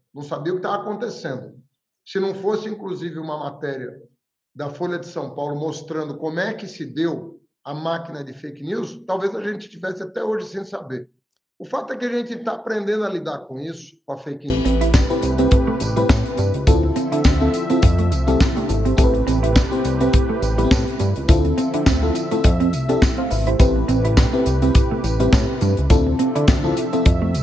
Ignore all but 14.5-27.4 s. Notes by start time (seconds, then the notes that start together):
Already playing: A1 C3 A3 C4 E4 G4 B4
14.52 muted clean electric guitar stroke
14.65 A1 C4, closed hi-hat
14.81 E4, closed hi-hat
14.94 D4, kick, snare, tambourine
15.10 C4 E4 G4 B4, muted clean electric guitar stroke, closed hi-hat
15.22 C2, closed hi-hat, tambourine
15.38 C4 E4 G4 B4, closed hi-hat
15.51 kick, closed hi-hat
15.67 A3
15.80 A1, muted clean electric guitar stroke, closed hi-hat, tambourine
15.96 G3 C4 E4 G4 B4, closed hi-hat
16.09 A2, kick, snare, tambourine
16.26 closed hi-hat
16.37 G2 G3, closed hi-hat, tambourine
16.54 C#2, closed hi-hat
16.67 D2 D3 F3 C4 E4 F4 A4 E5, kick, closed hi-hat, tambourine
16.83 muted clean electric guitar stroke
16.96 C4, closed hi-hat, tambourine
17.12 D3 E4, closed hi-hat
17.24 D2 D4, kick, snare, tambourine
17.40 C4 E4 F4 A4, muted clean electric guitar stroke
17.54 closed hi-hat, tambourine
17.70 C4 E4 F4 A4, closed hi-hat
17.82 F2 C3 A3, kick, closed hi-hat, tambourine
17.98 A3, closed hi-hat
18.12 C2, muted clean electric guitar stroke, closed hi-hat, tambourine
18.27 G3 C4 E4 G4 A4, closed hi-hat
18.40 B3, kick, snare, tambourine
18.56 A3 D4 G4, closed hi-hat
18.69 G#1 E4 A4, muted clean electric guitar stroke, closed hi-hat, tambourine
18.85 C4 G4 C5, closed hi-hat
18.97 A1 C3 C4 E4 G4 A4 B4, kick, closed hi-hat, tambourine
19.04 B4
19.14 muted clean electric guitar stroke, closed hi-hat
19.27 A1 C4, closed hi-hat, tambourine
19.43 E4, closed hi-hat
19.56 D4, kick, snare, tambourine
19.71 C4 E4 G4 C5, muted clean electric guitar stroke, closed hi-hat
19.85 C2, closed hi-hat, tambourine
20.00 C4 E4 G4 B4, closed hi-hat
20.13 kick, closed hi-hat
20.29 A3
20.42 A1, muted clean electric guitar stroke, closed hi-hat, tambourine
20.58 G3 B3 E4 G4 B4, closed hi-hat
20.64 C4
20.71 A2, kick, snare, tambourine
20.88 closed hi-hat
20.99 G2 G3, closed hi-hat, tambourine
21.16 C#2, closed hi-hat
21.28 D2 D3 F3 C4 E4 F4 A4 E5, kick, closed hi-hat, tambourine
21.45 muted clean electric guitar stroke, closed hi-hat
21.58 C4, closed hi-hat, tambourine
21.74 D3 E4, closed hi-hat
21.86 D2 C4, kick, snare, tambourine
22.02 C4 E4 F4 A4, muted clean electric guitar stroke
22.15 closed hi-hat, tambourine
22.31 A3 C4 E4 F4 A4, closed hi-hat
22.44 F2 C3 A3, kick, closed hi-hat, tambourine
22.60 C4, closed hi-hat
22.73 C2, muted clean electric guitar stroke, closed hi-hat, tambourine
22.89 C4 D4 E4 G4 A4, closed hi-hat
23.02 kick, snare, tambourine
23.18 C4 C5 F5
23.30 G#1 B4 E5, muted clean electric guitar stroke, open hi-hat, tambourine
23.47 E4 G4 C5, closed hi-hat
23.59 A1 C4 E4 G4 B4, kick, closed hi-hat, tambourine
23.76 muted clean electric guitar stroke
23.88 A1 C4, closed hi-hat, tambourine
24.04 E4, closed hi-hat
24.17 D4, kick, snare, tambourine
24.33 C4 E4 G4 B4, muted clean electric guitar stroke
24.46 C2, closed hi-hat, tambourine
24.62 C4 E4 G4 B4, closed hi-hat
24.75 kick, closed hi-hat, tambourine
24.91 A3
25.04 A1, muted clean electric guitar stroke, closed hi-hat, tambourine
25.19 G3 C4 E4 G4 B4, closed hi-hat
25.33 A2, kick, snare, tambourine
25.61 G2 G3, closed hi-hat, tambourine
25.77 C#2, closed hi-hat
25.90 D2 F3 C4 D4 E4 F4 A4 E5, kick, closed hi-hat, tambourine
26.07 muted clean electric guitar stroke
26.19 C4, closed hi-hat
26.35 D3 E4, closed hi-hat
26.47 D2 D4, kick, snare, tambourine
26.64 C4 E4 F4 A4, muted clean electric guitar stroke
26.77 closed hi-hat, tambourine
26.93 C4 E4 F4 A4, closed hi-hat
27.05 F2 A3, kick, closed hi-hat, tambourine
27.22 A3
27.34 C2, muted clean electric guitar stroke, closed hi-hat, tambourine